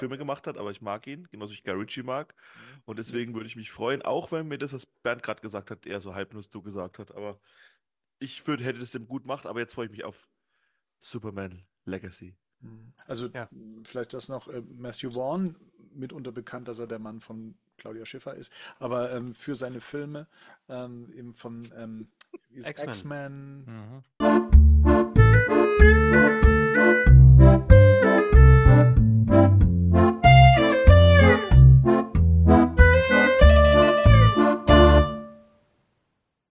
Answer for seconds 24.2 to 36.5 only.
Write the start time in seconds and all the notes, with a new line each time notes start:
24.21 A3 D4 F4
24.52 D2
24.85 A3 D4 F4
25.16 A1 A4
25.34 B4
25.47 A3 D4 F4 G#4
25.79 D2 A4
26.11 A3 D4 F4 B4
26.28 A4
26.43 D2 A4
26.75 A3 D4 F4 B4
27.06 C2
27.38 G3 C4 E4
27.70 G2 C5
28.01 G3 C4 E4 A4
28.19 G#4
28.32 C2 A4
28.65 B2 G3 C4 D4
28.96 A2
29.27 G2 G3 C4 E4
29.61 F2
29.93 A3 C4 F4
30.24 C2 F5
30.55 A3 C4 E4 D5
30.71 C5
30.87 F2 D5
31.20 A3 C4 G#4
31.51 C2
31.84 A3 C4 F4
32.15 E2
32.47 G#3 B3 E4
32.78 E2 B4
32.94 C5
33.10 G#3 B3 D4 B4
33.27 C5
33.41 D2 D5
33.49 E5
33.56 D5
33.65 E5
33.72 A3 D4 F4 D5
33.81 E5
33.89 D5
33.97 E5
34.04 A1 D5
34.36 A3 D4 F4
34.68 D2 A3 D4 F4 D5